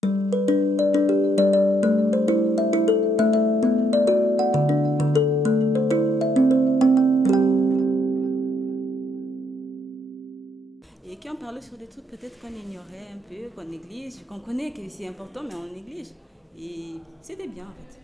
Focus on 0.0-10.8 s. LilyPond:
\new Staff \with { instrumentName = "Kalimba" } { \time 12/8 \key g \major \tempo 4. = 133 << { r4 b'8 b'4 d''4 g'4 d''8 d''4~ | d''8 r8 c''8 c''4 e''4 a'4 e''8 e''4~ | e''8 r8 d''8 d''4 fis''4 d'4. a'4~ | a'8 r8 c''8 c''4 e''4 c''4 g''8 g''4~ |
g''8 r1 r4. | r1. | } \\ { g4 r8 d'4 r8 d'4 r8 g4 r8 | a4 r8 e'4 r8 e'4 r8 a4 r8 | b4 r8 fis'4 r8 d4 r8 d4 r8 | a4 r8 e'4 r8 c'4 r8 c'4 r8 |
<g g' g''>1.~ | <g g' g''>1. | } >> }